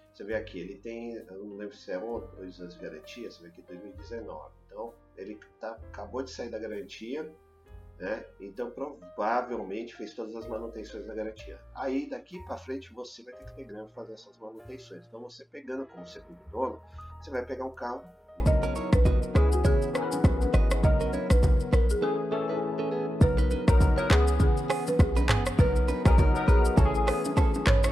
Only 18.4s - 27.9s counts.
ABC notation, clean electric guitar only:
X:1
M:4/4
L:1/16
Q:"Swing 16ths" 1/4=101
K:B
V:1 name="Clean electric guitar"
z [CA] [Ec] z [Fd] z [EB] z [Ec]2 z4 [Fd] z | z [CA] [Ec] z3 [DB] z [C=A] z [CA] [DB] z [CA] [B,G] z | z [DB] [DB] z2 [Ec] [EB] z3 [B,G] z2 [DB] [B,G] z | [DA] z [DB] [B,G] [DA] z [DB] z [C=A] z [B,G] z [CA] z [DB] [Ec] |]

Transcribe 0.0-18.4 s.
Você vê aqui, ele tem, eu não lembro se é um ou dois anos de garantia, você vê aqui 2019. Então, ele tá, acabou de sair da garantia, né? Então provavelmente fez todas as manutenções da garantia. Aí daqui para frente você vai ter que ter grana fazer essas manutenções. Então você pegando como segundo dono, você vai pegar um carro